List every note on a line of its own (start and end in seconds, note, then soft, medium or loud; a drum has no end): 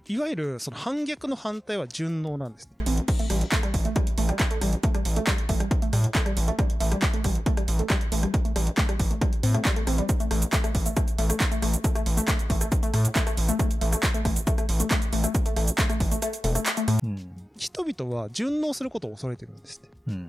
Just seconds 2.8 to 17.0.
2.86 3.00 A1 loud
2.86 2.93 C4 medium
2.86 open hi-hat medium
2.97 closed hi-hat medium
3.08 kick loud
3.08 closed hi-hat medium
3.08 crash medium
3.19 3.26 A3 medium
3.19 closed hi-hat medium
3.30 3.44 A1 loud
3.30 3.34 G3 medium
3.30 cross-stick medium
3.30 open hi-hat loud
3.41 closed hi-hat medium
3.52 3.59 A3 medium
3.52 kick loud
3.52 clap loud
3.52 closed hi-hat medium
3.63 3.67 G3 medium
3.63 cross-stick medium
3.63 closed hi-hat medium
3.74 3.88 A1 medium
3.74 kick medium
3.74 open hi-hat medium
3.85 3.92 A3 medium
3.85 closed hi-hat medium
3.96 4.00 G3 medium
3.96 kick loud
3.96 cross-stick medium
3.96 closed hi-hat medium
4.07 closed hi-hat medium
4.18 4.31 A1 loud
4.18 4.24 A3 medium
4.18 open hi-hat loud
4.29 4.33 G3 medium
4.29 cross-stick medium
4.29 closed hi-hat medium
4.39 kick loud
4.39 clap loud
4.39 closed hi-hat medium
4.51 4.57 A3 medium
4.51 closed hi-hat medium
4.61 4.75 A1 medium
4.61 4.66 G3 medium
4.61 cross-stick medium
4.61 open hi-hat medium
4.73 closed hi-hat medium
4.83 4.90 A3 medium
4.83 kick loud
4.83 closed hi-hat medium
4.95 4.98 G3 medium
4.95 cross-stick medium
4.95 closed hi-hat medium
5.05 5.19 A1 medium
5.05 open hi-hat loud
5.16 5.23 A3 medium
5.16 closed hi-hat medium
5.27 5.31 G3 medium
5.27 kick loud
5.27 cross-stick medium
5.27 clap loud
5.27 closed hi-hat medium
5.38 closed hi-hat medium
5.49 5.63 A1 medium
5.49 5.56 A3 medium
5.49 kick medium
5.49 open hi-hat medium
5.60 5.64 G3 medium
5.60 cross-stick medium
5.60 closed hi-hat medium
5.71 kick loud
5.71 closed hi-hat medium
5.82 5.89 A3 medium
5.82 closed hi-hat medium
5.93 6.07 A2 loud
5.93 5.97 G3 medium
5.93 cross-stick medium
5.93 open hi-hat loud
6.04 closed hi-hat medium
6.15 6.22 A3 medium
6.15 kick loud
6.15 clap loud
6.15 closed hi-hat medium
6.26 6.30 G3 medium
6.26 cross-stick medium
6.26 closed hi-hat medium
6.37 6.50 A1 medium
6.37 open hi-hat loud
6.48 6.54 A3 medium
6.48 closed hi-hat medium
6.59 6.63 G3 medium
6.59 kick loud
6.59 cross-stick medium
6.59 closed hi-hat medium
6.70 closed hi-hat medium
6.80 6.94 A1 loud
6.80 6.87 A3 medium
6.80 open hi-hat loud
6.92 6.96 G3 medium
6.92 cross-stick medium
6.92 closed hi-hat medium
7.02 kick loud
7.02 clap loud
7.02 closed hi-hat medium
7.14 7.20 A3 medium
7.14 closed hi-hat medium
7.24 7.38 A1 medium
7.24 7.28 G3 medium
7.24 kick medium
7.24 cross-stick medium
7.24 open hi-hat loud
7.35 closed hi-hat medium
7.46 7.53 A3 medium
7.46 kick loud
7.46 closed hi-hat medium
7.57 7.61 G3 medium
7.57 cross-stick medium
7.57 closed hi-hat medium
7.68 7.82 A1 loud
7.68 open hi-hat loud
7.79 7.86 A3 medium
7.79 closed hi-hat medium
7.90 7.94 G3 medium
7.90 kick loud
7.90 cross-stick medium
7.90 clap loud
7.90 closed hi-hat medium
8.01 closed hi-hat medium
8.12 8.26 A1 medium
8.12 8.19 A3 medium
8.12 open hi-hat loud
8.23 8.27 G3 medium
8.23 cross-stick medium
8.23 closed hi-hat medium
8.34 kick loud
8.34 closed hi-hat medium
8.45 8.51 A3 medium
8.45 closed hi-hat medium
8.56 8.69 A1 medium
8.56 8.60 G3 medium
8.56 cross-stick medium
8.56 open hi-hat loud
8.67 closed hi-hat soft
8.78 8.84 A3 medium
8.78 kick loud
8.78 clap loud
8.78 closed hi-hat medium
8.89 8.93 G3 medium
8.89 cross-stick medium
8.89 closed hi-hat medium
9.00 9.13 A1 medium
9.00 kick medium
9.00 open hi-hat loud
9.11 9.17 A3 medium
9.11 closed hi-hat medium
9.21 9.25 G3 medium
9.21 kick loud
9.21 cross-stick medium
9.21 closed hi-hat medium
9.33 closed hi-hat medium
9.43 9.57 A2 loud
9.43 9.50 C4 medium
9.43 open hi-hat loud
9.54 9.61 A3 medium
9.54 cross-stick medium
9.54 closed hi-hat medium
9.65 9.72 G3 medium
9.65 kick loud
9.65 clap loud
9.65 closed hi-hat medium
9.76 9.83 A3 medium
9.76 closed hi-hat medium
9.87 10.01 A1 medium
9.87 9.97 C4 medium
9.87 cross-stick medium
9.87 open hi-hat medium
9.98 10.05 G3 medium
9.98 closed hi-hat medium
10.09 kick loud
10.09 closed hi-hat medium
10.09 shaker medium
10.20 10.27 A3 medium
10.20 closed hi-hat soft
10.20 shaker soft
10.31 10.45 A1 loud
10.31 10.38 A3 medium
10.31 cross-stick medium
10.31 open hi-hat loud
10.42 closed hi-hat soft
10.42 shaker medium
10.53 10.59 A3 medium
10.53 kick loud
10.53 clap loud
10.53 closed hi-hat medium
10.53 shaker medium
10.64 10.70 A3 medium
10.64 cross-stick medium
10.64 closed hi-hat soft
10.64 shaker soft
10.75 10.88 A1 medium
10.75 kick medium
10.75 open hi-hat medium
10.86 10.92 A3 medium
10.86 closed hi-hat medium
10.86 shaker medium
10.97 11.03 A3 medium
10.97 kick loud
10.97 cross-stick medium
10.97 closed hi-hat medium
10.97 shaker medium
11.08 closed hi-hat soft
11.08 shaker soft
11.18 11.32 A1 loud
11.18 11.25 A3 medium
11.18 open hi-hat loud
11.30 11.36 A3 medium
11.30 cross-stick medium
11.30 closed hi-hat medium
11.30 shaker medium
11.40 kick loud
11.40 clap loud
11.40 closed hi-hat medium
11.40 shaker medium
11.52 11.58 A3 medium
11.52 closed hi-hat soft
11.52 shaker soft
11.62 11.76 A1 medium
11.62 11.69 A3 medium
11.62 cross-stick medium
11.62 open hi-hat medium
11.74 closed hi-hat soft
11.74 shaker medium
11.84 11.91 A3 medium
11.84 kick loud
11.84 closed hi-hat medium
11.84 shaker medium
11.95 12.02 A3 medium
11.95 cross-stick medium
11.95 closed hi-hat soft
11.95 shaker soft
12.06 12.20 A1 medium
12.06 open hi-hat loud
12.17 12.24 A3 medium
12.17 closed hi-hat soft
12.17 shaker medium
12.28 12.35 A3 medium
12.28 kick loud
12.28 cross-stick medium
12.28 clap loud
12.28 closed hi-hat medium
12.28 shaker medium
12.39 closed hi-hat soft
12.39 shaker soft
12.50 12.64 A1 medium
12.50 12.57 A3 medium
12.50 kick medium
12.50 open hi-hat medium
12.61 12.67 A3 medium
12.61 cross-stick medium
12.61 closed hi-hat medium
12.61 shaker medium
12.72 kick loud
12.72 closed hi-hat medium
12.72 shaker medium
12.83 12.89 A3 medium
12.83 closed hi-hat medium
12.83 shaker soft
12.94 13.07 A2 loud
12.94 13.00 A3 medium
12.94 cross-stick medium
12.94 open hi-hat loud
13.05 closed hi-hat medium
13.05 shaker medium
13.16 13.22 A3 medium
13.16 kick loud
13.16 clap loud
13.16 closed hi-hat medium
13.16 shaker medium
13.27 13.33 A3 medium
13.27 cross-stick medium
13.27 closed hi-hat soft
13.27 shaker soft
13.37 13.51 A1 medium
13.37 open hi-hat medium
13.49 13.55 A3 medium
13.49 closed hi-hat soft
13.49 shaker medium
13.59 13.66 A3 medium
13.59 kick loud
13.59 cross-stick medium
13.59 closed hi-hat medium
13.59 shaker medium
13.71 closed hi-hat medium
13.71 shaker soft
13.81 13.95 A1 loud
13.81 13.88 A3 medium
13.81 open hi-hat loud
13.92 13.99 A3 medium
13.92 cross-stick medium
13.92 closed hi-hat medium
13.92 shaker medium
14.03 kick loud
14.03 clap loud
14.03 closed hi-hat medium
14.03 shaker medium
14.14 14.21 A3 medium
14.14 closed hi-hat medium
14.14 shaker soft
14.25 14.39 A1 medium
14.25 14.32 A3 medium
14.25 kick medium
14.25 cross-stick medium
14.25 open hi-hat medium
14.36 closed hi-hat medium
14.36 shaker medium
14.47 14.54 A3 medium
14.47 kick loud
14.47 closed hi-hat medium
14.47 shaker medium
14.58 14.64 A3 medium
14.58 cross-stick medium
14.58 closed hi-hat medium
14.58 shaker soft
14.69 14.83 A1 loud
14.69 open hi-hat loud
14.80 14.86 A3 medium
14.80 closed hi-hat medium
14.80 shaker medium
14.91 14.97 A3 medium
14.91 kick loud
14.91 cross-stick medium
14.91 clap loud
14.91 closed hi-hat medium
14.91 shaker medium
15.02 closed hi-hat medium
15.02 shaker soft
15.13 15.26 A1 medium
15.13 15.19 A3 medium
15.13 open hi-hat medium
15.24 15.30 A3 medium
15.24 cross-stick medium
15.24 closed hi-hat medium
15.24 shaker medium
15.35 kick loud
15.35 closed hi-hat medium
15.35 shaker medium
15.46 15.52 A3 medium
15.46 closed hi-hat medium
15.46 shaker soft
15.56 15.70 A1 medium
15.56 15.63 A3 medium
15.56 cross-stick medium
15.56 open hi-hat loud
15.68 closed hi-hat medium
15.68 shaker medium
15.78 15.85 A3 medium
15.78 kick loud
15.78 clap loud
15.78 closed hi-hat medium
15.78 shaker medium
15.90 15.96 A3 medium
15.90 cross-stick medium
15.90 closed hi-hat medium
15.90 shaker soft
16.00 16.14 A1 medium
16.00 kick medium
16.00 open hi-hat medium
16.12 16.18 A3 medium
16.12 closed hi-hat medium
16.12 shaker medium
16.22 16.29 A3 medium
16.22 cross-stick medium
16.22 closed hi-hat medium
16.22 shaker medium
16.33 closed hi-hat medium
16.33 shaker soft
16.44 16.58 E1 loud
16.44 16.51 A3 medium
16.44 open hi-hat loud
16.55 16.62 A3 medium
16.55 cross-stick medium
16.55 closed hi-hat medium
16.55 shaker medium
16.66 clap loud
16.66 closed hi-hat medium
16.66 shaker medium
16.77 16.84 A3 medium
16.77 closed hi-hat medium
16.77 shaker soft
16.88 17.00 A2 medium
16.88 16.95 A3 medium
16.88 cross-stick medium
16.88 open hi-hat medium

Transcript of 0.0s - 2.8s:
いわゆるその反逆の反対は順応なんですね。